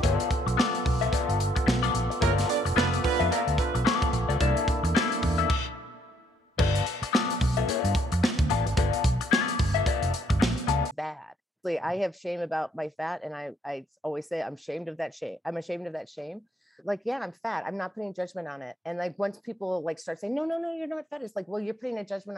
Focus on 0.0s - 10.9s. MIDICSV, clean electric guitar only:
0, 0, Header, 1, 3, 480
1, 0, Start_track
1, 0, Tempo, 545951
1, 32, Time_signature, 4, 2, 24, 8
1, 9593, End_track
2, 0, Start_track
2, 0, Title_t, "Clean electric guitar"
2, 0, Program_c, 0, 27
2, 26, Note_on_c, 0, 58, 79
2, 31, Note_on_c, 0, 64, 76
2, 38, Note_on_c, 0, 68, 82
2, 41, Note_on_c, 0, 73, 89
2, 123, Note_off_c, 0, 58, 0
2, 123, Note_on_c, 0, 59, 79
2, 128, Note_off_c, 0, 64, 0
2, 128, Note_on_c, 0, 65, 76
2, 134, Note_off_c, 0, 68, 0
2, 134, Note_on_c, 0, 69, 82
2, 138, Note_off_c, 0, 73, 0
2, 138, Note_on_c, 0, 74, 89
2, 254, Note_off_c, 0, 59, 0
2, 256, Note_off_c, 0, 65, 0
2, 260, Note_off_c, 0, 69, 0
2, 261, Note_off_c, 0, 74, 0
2, 504, Note_on_c, 0, 59, 77
2, 511, Note_on_c, 0, 65, 71
2, 516, Note_on_c, 0, 69, 80
2, 521, Note_on_c, 0, 74, 80
2, 680, Note_off_c, 0, 59, 0
2, 684, Note_off_c, 0, 65, 0
2, 686, Note_off_c, 0, 69, 0
2, 689, Note_off_c, 0, 74, 0
2, 889, Note_on_c, 0, 76, 67
2, 895, Note_on_c, 0, 69, 55
2, 900, Note_on_c, 0, 65, 51
2, 905, Note_on_c, 0, 59, 53
2, 973, Note_off_c, 0, 59, 0
2, 980, Note_off_c, 0, 65, 0
2, 983, Note_on_c, 0, 59, 90
2, 987, Note_off_c, 0, 69, 0
2, 991, Note_off_c, 0, 76, 0
2, 991, Note_on_c, 0, 65, 80
2, 998, Note_on_c, 0, 69, 86
2, 1001, Note_on_c, 0, 74, 79
2, 1213, Note_off_c, 0, 59, 0
2, 1217, Note_off_c, 0, 65, 0
2, 1220, Note_off_c, 0, 69, 0
2, 1222, Note_off_c, 0, 74, 0
2, 1607, Note_on_c, 0, 74, 87
2, 1615, Note_on_c, 0, 69, 76
2, 1619, Note_on_c, 0, 65, 67
2, 1624, Note_on_c, 0, 59, 57
2, 1695, Note_off_c, 0, 59, 0
2, 1699, Note_off_c, 0, 65, 0
2, 1704, Note_off_c, 0, 69, 0
2, 1706, Note_off_c, 0, 74, 0
2, 1945, Note_on_c, 0, 58, 84
2, 1952, Note_on_c, 0, 64, 79
2, 1955, Note_on_c, 0, 68, 88
2, 1961, Note_on_c, 0, 73, 78
2, 2042, Note_off_c, 0, 58, 0
2, 2042, Note_on_c, 0, 59, 84
2, 2049, Note_off_c, 0, 64, 0
2, 2049, Note_on_c, 0, 65, 79
2, 2052, Note_off_c, 0, 68, 0
2, 2052, Note_on_c, 0, 69, 88
2, 2058, Note_off_c, 0, 73, 0
2, 2058, Note_on_c, 0, 74, 78
2, 2175, Note_off_c, 0, 59, 0
2, 2178, Note_off_c, 0, 65, 0
2, 2180, Note_off_c, 0, 69, 0
2, 2183, Note_off_c, 0, 74, 0
2, 2428, Note_on_c, 0, 59, 82
2, 2433, Note_on_c, 0, 65, 81
2, 2440, Note_on_c, 0, 69, 79
2, 2445, Note_on_c, 0, 74, 98
2, 2603, Note_off_c, 0, 59, 0
2, 2606, Note_off_c, 0, 65, 0
2, 2609, Note_off_c, 0, 69, 0
2, 2612, Note_off_c, 0, 74, 0
2, 2809, Note_on_c, 0, 76, 65
2, 2814, Note_on_c, 0, 69, 61
2, 2820, Note_on_c, 0, 65, 60
2, 2823, Note_on_c, 0, 59, 52
2, 2895, Note_off_c, 0, 59, 0
2, 2902, Note_off_c, 0, 65, 0
2, 2905, Note_on_c, 0, 59, 82
2, 2906, Note_off_c, 0, 69, 0
2, 2911, Note_off_c, 0, 76, 0
2, 2912, Note_on_c, 0, 65, 94
2, 2917, Note_on_c, 0, 69, 98
2, 2923, Note_on_c, 0, 74, 105
2, 3135, Note_off_c, 0, 59, 0
2, 3139, Note_off_c, 0, 65, 0
2, 3141, Note_off_c, 0, 69, 0
2, 3144, Note_off_c, 0, 74, 0
2, 3386, Note_on_c, 0, 59, 75
2, 3392, Note_on_c, 0, 65, 87
2, 3397, Note_on_c, 0, 69, 92
2, 3401, Note_on_c, 0, 74, 114
2, 3579, Note_off_c, 0, 59, 0
2, 3582, Note_off_c, 0, 65, 0
2, 3584, Note_off_c, 0, 69, 0
2, 3586, Note_off_c, 0, 74, 0
2, 3768, Note_on_c, 0, 74, 66
2, 3775, Note_on_c, 0, 69, 60
2, 3780, Note_on_c, 0, 65, 53
2, 3786, Note_on_c, 0, 59, 52
2, 3863, Note_off_c, 0, 59, 0
2, 3866, Note_off_c, 0, 69, 0
2, 3867, Note_on_c, 0, 58, 82
2, 3869, Note_off_c, 0, 65, 0
2, 3871, Note_off_c, 0, 74, 0
2, 3873, Note_on_c, 0, 64, 85
2, 3876, Note_on_c, 0, 69, 89
2, 3883, Note_on_c, 0, 74, 98
2, 4096, Note_off_c, 0, 58, 0
2, 4099, Note_off_c, 0, 64, 0
2, 4101, Note_off_c, 0, 69, 0
2, 4105, Note_off_c, 0, 74, 0
2, 4352, Note_on_c, 0, 58, 93
2, 4359, Note_on_c, 0, 64, 82
2, 4363, Note_on_c, 0, 69, 102
2, 4368, Note_on_c, 0, 74, 86
2, 4526, Note_off_c, 0, 58, 0
2, 4529, Note_off_c, 0, 64, 0
2, 4531, Note_off_c, 0, 69, 0
2, 4534, Note_off_c, 0, 74, 0
2, 4732, Note_on_c, 0, 76, 57
2, 4740, Note_on_c, 0, 69, 56
2, 4742, Note_on_c, 0, 64, 56
2, 4749, Note_on_c, 0, 58, 46
2, 4833, Note_off_c, 0, 76, 0
2, 4837, Note_off_c, 0, 69, 0
2, 4839, Note_off_c, 0, 64, 0
2, 4842, Note_off_c, 0, 58, 0
2, 5789, Note_on_c, 0, 59, 75
2, 5796, Note_on_c, 0, 65, 74
2, 5799, Note_on_c, 0, 69, 88
2, 5804, Note_on_c, 0, 74, 92
2, 6017, Note_off_c, 0, 59, 0
2, 6020, Note_off_c, 0, 65, 0
2, 6022, Note_off_c, 0, 69, 0
2, 6025, Note_off_c, 0, 74, 0
2, 6270, Note_on_c, 0, 59, 84
2, 6276, Note_on_c, 0, 65, 80
2, 6280, Note_on_c, 0, 69, 92
2, 6285, Note_on_c, 0, 74, 90
2, 6444, Note_off_c, 0, 59, 0
2, 6448, Note_off_c, 0, 65, 0
2, 6450, Note_off_c, 0, 69, 0
2, 6452, Note_off_c, 0, 74, 0
2, 6656, Note_on_c, 0, 76, 69
2, 6661, Note_on_c, 0, 69, 64
2, 6667, Note_on_c, 0, 65, 65
2, 6670, Note_on_c, 0, 59, 58
2, 6742, Note_off_c, 0, 59, 0
2, 6749, Note_off_c, 0, 65, 0
2, 6752, Note_off_c, 0, 69, 0
2, 6752, Note_on_c, 0, 58, 86
2, 6755, Note_off_c, 0, 76, 0
2, 6760, Note_on_c, 0, 64, 93
2, 6763, Note_on_c, 0, 68, 81
2, 6769, Note_on_c, 0, 74, 86
2, 6849, Note_off_c, 0, 58, 0
2, 6849, Note_on_c, 0, 59, 86
2, 6856, Note_off_c, 0, 64, 0
2, 6856, Note_on_c, 0, 65, 93
2, 6860, Note_off_c, 0, 68, 0
2, 6860, Note_on_c, 0, 69, 81
2, 6978, Note_off_c, 0, 59, 0
2, 6982, Note_off_c, 0, 65, 0
2, 6984, Note_off_c, 0, 69, 0
2, 6987, Note_off_c, 0, 74, 0
2, 7470, Note_on_c, 0, 59, 53
2, 7476, Note_on_c, 0, 65, 65
2, 7481, Note_on_c, 0, 69, 70
2, 7488, Note_on_c, 0, 74, 77
2, 7607, Note_off_c, 0, 74, 0
2, 7614, Note_off_c, 0, 69, 0
2, 7617, Note_off_c, 0, 59, 0
2, 7620, Note_off_c, 0, 65, 0
2, 7710, Note_on_c, 0, 59, 72
2, 7719, Note_on_c, 0, 65, 83
2, 7722, Note_on_c, 0, 69, 85
2, 7728, Note_on_c, 0, 74, 95
2, 7937, Note_off_c, 0, 59, 0
2, 7941, Note_off_c, 0, 65, 0
2, 7942, Note_off_c, 0, 69, 0
2, 7946, Note_off_c, 0, 74, 0
2, 8189, Note_on_c, 0, 59, 81
2, 8196, Note_on_c, 0, 65, 80
2, 8201, Note_on_c, 0, 69, 89
2, 8207, Note_on_c, 0, 74, 84
2, 8379, Note_off_c, 0, 59, 0
2, 8382, Note_off_c, 0, 65, 0
2, 8385, Note_off_c, 0, 69, 0
2, 8388, Note_off_c, 0, 74, 0
2, 8567, Note_on_c, 0, 76, 72
2, 8574, Note_on_c, 0, 69, 63
2, 8577, Note_on_c, 0, 65, 61
2, 8582, Note_on_c, 0, 59, 56
2, 8655, Note_off_c, 0, 59, 0
2, 8662, Note_off_c, 0, 65, 0
2, 8665, Note_off_c, 0, 69, 0
2, 8666, Note_on_c, 0, 59, 80
2, 8669, Note_off_c, 0, 76, 0
2, 8672, Note_on_c, 0, 65, 86
2, 8676, Note_on_c, 0, 69, 96
2, 8680, Note_on_c, 0, 74, 94
2, 8894, Note_off_c, 0, 59, 0
2, 8897, Note_off_c, 0, 65, 0
2, 8899, Note_off_c, 0, 69, 0
2, 8901, Note_off_c, 0, 74, 0
2, 9384, Note_on_c, 0, 59, 65
2, 9392, Note_on_c, 0, 65, 65
2, 9395, Note_on_c, 0, 69, 74
2, 9400, Note_on_c, 0, 74, 82
2, 9523, Note_off_c, 0, 74, 0
2, 9528, Note_off_c, 0, 69, 0
2, 9532, Note_off_c, 0, 59, 0
2, 9532, Note_off_c, 0, 65, 0
2, 9593, End_track
3, 0, Start_track
3, 0, Title_t, "Muted clean electric guitar strokes"
3, 410, Note_on_c, 9, 29, 48
3, 498, Note_off_c, 9, 29, 0
3, 747, Note_on_c, 9, 29, 44
3, 835, Note_off_c, 9, 29, 0
3, 1227, Note_on_c, 9, 29, 38
3, 1315, Note_off_c, 9, 29, 0
3, 1368, Note_on_c, 9, 29, 50
3, 1456, Note_off_c, 9, 29, 0
3, 1465, Note_on_c, 9, 29, 45
3, 1553, Note_off_c, 9, 29, 0
3, 1706, Note_on_c, 9, 29, 43
3, 1794, Note_off_c, 9, 29, 0
3, 1849, Note_on_c, 9, 29, 51
3, 1937, Note_off_c, 9, 29, 0
3, 2334, Note_on_c, 9, 29, 50
3, 2422, Note_off_c, 9, 29, 0
3, 2672, Note_on_c, 9, 29, 48
3, 2760, Note_off_c, 9, 29, 0
3, 3150, Note_on_c, 9, 29, 40
3, 3238, Note_off_c, 9, 29, 0
3, 3294, Note_on_c, 9, 29, 50
3, 3382, Note_off_c, 9, 29, 0
3, 3624, Note_on_c, 9, 29, 42
3, 3712, Note_off_c, 9, 29, 0
3, 4252, Note_on_c, 9, 29, 48
3, 4340, Note_off_c, 9, 29, 0
3, 4592, Note_on_c, 9, 29, 52
3, 4680, Note_off_c, 9, 29, 0
3, 6180, Note_on_c, 9, 29, 45
3, 6268, Note_off_c, 9, 29, 0
3, 6513, Note_on_c, 9, 29, 51
3, 6601, Note_off_c, 9, 29, 0
3, 6999, Note_on_c, 9, 29, 41
3, 7087, Note_off_c, 9, 29, 0
3, 7143, Note_on_c, 9, 29, 42
3, 7231, Note_off_c, 9, 29, 0
3, 7239, Note_on_c, 9, 29, 39
3, 7327, Note_off_c, 9, 29, 0
3, 7618, Note_on_c, 9, 29, 56
3, 7706, Note_off_c, 9, 29, 0
3, 8096, Note_on_c, 9, 29, 41
3, 8184, Note_off_c, 9, 29, 0
3, 8428, Note_on_c, 9, 29, 47
3, 8516, Note_off_c, 9, 29, 0
3, 8909, Note_on_c, 9, 29, 34
3, 8997, Note_off_c, 9, 29, 0
3, 9052, Note_on_c, 9, 29, 37
3, 9140, Note_off_c, 9, 29, 0
3, 9144, Note_on_c, 9, 29, 38
3, 9232, Note_off_c, 9, 29, 0
3, 9533, Note_on_c, 9, 29, 43
3, 9593, Note_off_c, 9, 29, 0
3, 9593, End_track
0, 0, End_of_file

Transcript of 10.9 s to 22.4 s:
bad Like, I have shame about my fat, and I I always say I'm ashamed of that shame. I'm ashamed of that shame. Like, yeah, I'm fat. I'm not putting judgment on it. And like once people like start saying, no, no, no, you're not fat. It's like, well, you're putting a judgment